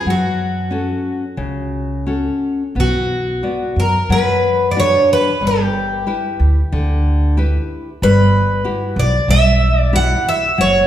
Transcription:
0.05 0.91 F#2 medium
0.05 0.69 F#3 medium
0.10 2.05 F#4 medium
0.71 1.24 C#4 soft
0.71 1.24 F#4 soft
0.71 1.24 A4 soft
1.37 2.27 C#2 medium
1.37 2.04 C#3 medium
2.06 2.62 C#4 soft
2.06 2.62 F#4 soft
2.06 2.62 A4 soft
2.75 3.41 B1 medium
2.75 3.41 B3 medium
2.80 3.81 F#4 medium
3.43 3.97 B3 soft
3.43 3.96 F#4 soft
3.43 3.97 D5 soft
3.76 3.98 F#2 medium
3.76 4.12 A#4 medium
4.09 4.95 F#2 medium
4.09 4.74 F#3 medium
4.09 4.71 B4 medium
4.71 4.77 D5 medium
4.76 5.29 D4 soft
4.76 5.29 F#4 soft
4.76 5.29 B4 soft
4.76 5.09 C#5 loud
5.13 5.45 B4 medium
5.41 6.05 G1 medium
5.41 6.05 G3 medium
5.47 7.68 G4 medium
6.07 6.59 E4 soft
6.07 6.59 G4 soft
6.07 6.60 B4 medium
6.40 6.61 D2 medium
6.72 7.57 D2 medium
6.72 7.36 D3 medium
7.37 7.89 E4 soft
7.37 7.89 G4 soft
7.37 7.89 B4 medium
8.02 8.64 G1 medium
8.02 8.64 G3 medium
8.02 9.00 B4 medium
8.64 9.15 E4 medium
8.64 9.15 F#4 soft
8.64 9.16 G4 medium
8.96 9.17 B1 medium
8.96 9.30 D5 medium
9.28 10.13 B1 medium
9.28 9.91 G3 medium
9.28 9.79 E5 loud
9.79 9.95 D5 loud
9.93 10.46 E4 medium
9.93 10.46 F#4 soft
9.93 10.46 G4 medium
9.93 10.28 F#5 loud
10.29 10.61 E5 medium
10.58 10.87 F#1 medium
10.58 10.87 F#3 medium
10.58 10.87 C#5 medium

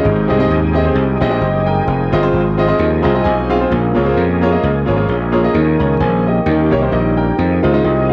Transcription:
0.00 0.71 G#2 medium
0.00 6.42 F3 medium
0.00 3.67 D#4 medium
0.00 1.85 G4 medium
0.00 6.41 G#4 medium
0.04 0.26 G#1 medium
0.04 6.42 G#3 medium
0.04 3.67 C4 medium
0.04 1.86 C4 medium
0.04 3.67 D#4 medium
0.28 0.47 C2 medium
0.28 0.36 C4 medium
0.28 0.37 G4 medium
0.28 0.37 G#4 medium
0.28 0.37 D#5 medium
0.39 0.56 C4 medium
0.39 0.56 G4 medium
0.39 0.56 G#4 medium
0.39 0.56 D#5 medium
0.50 0.89 D#2 medium
0.74 0.82 C4 medium
0.74 0.83 G4 medium
0.74 0.83 G#4 medium
0.74 0.83 D#5 medium
0.84 1.01 C4 medium
0.84 1.01 G4 medium
0.84 1.02 G#4 medium
0.84 1.02 C5 medium
0.95 1.17 C2 medium
1.21 1.39 A#1 medium
1.21 1.28 C4 medium
1.21 1.28 G4 medium
1.21 1.29 G#4 medium
1.21 1.29 D#5 medium
1.29 1.47 C4 medium
1.29 1.39 G4 medium
1.29 1.41 G#4 medium
1.29 1.39 D#5 medium
1.41 1.80 F#1 medium
1.41 1.65 G4 medium
1.41 1.65 D#5 medium
1.67 2.11 A#4 medium
1.67 2.10 G5 medium
1.87 2.09 F1 medium
1.87 5.50 F3 medium
1.87 3.69 C4 medium
1.87 5.51 F4 medium
2.12 2.30 G1 medium
2.12 2.20 C4 medium
2.12 2.20 F4 medium
2.12 2.21 G#4 medium
2.12 2.21 D#5 medium
2.22 2.39 C4 medium
2.22 2.39 F4 medium
2.22 2.39 G#4 medium
2.22 2.39 C5 medium
2.34 2.72 G#1 medium
2.57 2.66 C4 medium
2.57 2.66 F4 medium
2.57 2.66 G#4 medium
2.57 2.66 D#5 medium
2.67 2.84 C4 medium
2.67 2.84 F4 medium
2.67 2.84 G#4 medium
2.67 2.85 D#5 medium
2.79 3.01 D#2 loud
3.02 3.22 C2 medium
3.02 3.11 C4 medium
3.02 3.11 F4 medium
3.02 3.11 G#4 medium
3.02 3.12 D#5 medium
3.02 3.23 A#5 medium
3.14 3.31 C4 medium
3.14 3.31 F4 medium
3.14 3.31 G#4 medium
3.14 3.31 D#5 medium
3.24 3.64 B1 medium
3.24 3.48 G#5 medium
3.50 3.57 C4 medium
3.50 3.58 F4 medium
3.50 3.58 G#4 medium
3.50 3.58 F5 medium
3.59 3.70 C4 medium
3.59 3.70 F4 medium
3.59 3.71 G#4 medium
3.59 3.71 C5 medium
3.70 3.93 A#1 medium
3.70 4.38 A#2 medium
3.70 7.34 A#3 medium
3.70 5.52 A#3 medium
3.70 7.34 C#4 medium
3.95 4.14 C#2 medium
3.95 4.03 A#3 medium
3.95 4.03 F4 medium
3.95 4.03 G#4 medium
3.95 4.04 C#5 medium
4.05 4.22 A#3 medium
4.05 4.22 F4 medium
4.05 4.22 G#4 medium
4.05 4.23 C5 medium
4.17 4.56 F2 medium
4.41 4.49 A#3 medium
4.41 4.50 F4 medium
4.41 4.49 G#4 medium
4.41 4.50 C#5 medium
4.51 4.68 A#3 medium
4.51 4.68 F4 medium
4.51 4.68 G#4 medium
4.51 4.68 D#5 medium
4.63 4.84 C#2 medium
4.86 5.05 G#1 medium
4.86 4.94 A#3 medium
4.86 4.95 F4 medium
4.86 4.95 G#4 medium
4.86 4.95 C#5 medium
4.96 5.13 A#3 medium
4.96 5.13 F4 medium
4.96 5.14 G#4 medium
4.96 5.14 C#5 medium
5.09 5.47 A#1 medium
5.32 5.40 A#3 medium
5.32 5.40 F4 medium
5.32 5.41 G#4 medium
5.32 5.41 C#5 medium
5.43 5.54 A#3 medium
5.43 5.54 F4 medium
5.43 5.54 G#4 medium
5.43 5.54 D#5 medium
5.53 5.76 D#2 medium
5.53 6.21 D#3 medium
5.53 7.36 D#3 medium
5.53 7.36 A#3 medium
5.53 8.13 D#4 medium
5.79 5.97 C#2 medium
5.79 5.99 C#5 soft
5.79 5.99 A#5 medium
6.00 6.39 A#1 medium
6.00 6.25 C5 medium
6.00 6.24 G#5 medium
6.27 6.70 G4 medium
6.27 6.70 D#5 medium
6.45 6.73 D#2 loud
6.45 7.13 D#3 medium
6.45 7.36 G3 medium
6.45 7.37 G3 soft
6.45 7.37 G4 medium
6.70 6.89 C2 medium
6.70 6.78 A#3 medium
6.70 6.79 D#4 medium
6.70 6.79 G4 medium
6.70 6.79 C#5 medium
6.81 6.97 A#3 medium
6.81 6.97 D#4 medium
6.81 6.91 G4 medium
6.81 6.92 C5 medium
6.92 7.31 A#1 medium
6.92 7.17 G4 soft
6.92 7.16 D#5 medium
7.17 7.61 A#4 medium
7.17 7.61 G5 medium
7.38 7.60 F2 medium
7.38 8.13 D#3 medium
7.38 8.13 F3 medium
7.38 8.13 C4 medium
7.38 8.13 D#4 medium
7.38 8.13 F4 medium
7.38 8.13 G#4 medium
7.62 7.81 C#2 medium
7.62 7.70 G#3 medium
7.62 7.70 D#4 medium
7.62 7.70 F4 medium
7.62 7.71 C5 medium
7.72 7.89 G#3 medium
7.72 7.89 D#4 medium
7.72 7.89 F4 medium
7.72 7.82 D#5 medium
7.84 8.13 C2 medium
7.84 8.08 G4 medium
7.84 8.08 D#5 medium
8.09 8.13 F5 medium

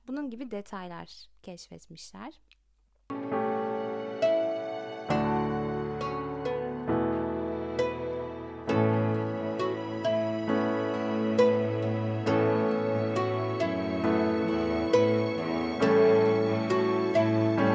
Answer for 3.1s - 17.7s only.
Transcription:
3.10 5.04 A2 soft
3.10 5.04 B2 medium
3.10 5.04 E3 soft
3.10 5.04 G3 medium
3.10 3.22 A3 soft
3.10 8.65 A3 soft
3.10 3.23 C#4 soft
3.10 4.17 C#4 medium
3.10 3.28 E4 medium
3.10 3.23 G4 medium
3.31 4.99 A3 medium
3.31 4.99 C#4 soft
3.31 5.00 G4 medium
3.31 6.84 F#5 medium
4.22 5.10 E4 medium
5.08 6.84 D2 soft
5.08 6.84 A2 soft
5.08 6.86 D3 medium
5.08 6.79 D3 soft
5.08 6.86 F#3 medium
5.08 6.79 A3 medium
5.08 6.00 D4 medium
5.08 6.80 F#4 medium
6.01 6.45 C#4 medium
6.45 7.75 B3 soft
6.87 8.65 E2 soft
6.87 8.67 B2 medium
6.87 8.65 B2 soft
6.87 8.67 E3 medium
6.87 8.60 A3 medium
6.87 8.60 B3 soft
6.87 8.67 E4 medium
6.87 8.60 E4 medium
7.79 8.69 B4 medium
8.67 9.99 A2 soft
8.67 12.25 A2 medium
8.67 9.32 A2 medium
8.67 9.99 E3 soft
8.67 10.39 A3 medium
8.67 17.74 A3 medium
8.67 10.39 B3 soft
8.67 10.39 C#4 medium
8.67 9.59 A4 medium
8.67 15.77 C#5 medium
8.67 17.74 E5 soft
8.67 12.23 B5 medium
9.14 10.03 C#4 soft
9.36 10.00 A2 medium
9.59 10.93 E4 soft
9.59 9.71 F#4 medium
10.04 10.45 A2 medium
10.04 11.37 C#4 soft
10.04 11.42 E4 medium
10.47 12.22 A2 medium
10.47 12.17 A3 medium
10.47 12.18 B3 medium
10.47 11.81 B3 soft
10.47 12.18 C#4 medium
10.94 13.15 E4 medium
11.38 12.71 C#4 soft
11.38 12.27 B4 medium
11.82 14.02 B3 soft
12.26 15.81 A2 medium
12.26 13.56 A2 medium
12.26 12.89 A2 medium
12.26 13.56 E3 soft
12.26 13.95 A3 medium
12.26 13.95 B3 medium
12.26 13.95 C#4 medium
12.26 13.16 A4 medium
12.26 17.74 C#6 medium
12.71 13.59 C#4 soft
12.94 13.56 A2 medium
13.15 14.48 E4 medium
13.15 13.61 F#4 medium
13.60 14.48 F#2 medium
13.60 14.92 C#4 medium
13.60 14.97 E4 medium
14.03 15.72 A3 medium
14.03 15.37 B3 soft
14.03 15.72 B3 medium
14.03 15.72 E4 medium
14.48 14.89 E2 medium
14.48 16.69 E4 medium
14.92 15.33 A2 medium
14.92 16.25 C#4 medium
14.92 15.77 B4 medium
15.37 15.78 E2 medium
15.37 15.90 B3 soft
15.80 17.09 A2 medium
15.80 16.43 A2 loud
15.80 17.74 A2 medium
15.80 17.09 E3 medium
15.80 17.48 G3 medium
15.80 17.48 A3 medium
15.80 17.48 C#4 medium
15.80 16.70 A4 medium
15.80 17.74 A5 medium
16.25 17.12 C#4 medium
16.46 17.09 A2 medium
16.69 17.74 E4 medium
16.69 17.11 F#4 medium
17.13 17.54 A2 medium
17.13 17.74 C#4 medium
17.13 17.74 E4 medium
17.57 17.74 A2 medium
17.57 17.74 G3 medium
17.57 17.74 A3 medium
17.57 17.74 C#4 medium

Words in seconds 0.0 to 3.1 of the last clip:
Bunun gibi detaylar keşfetmişler.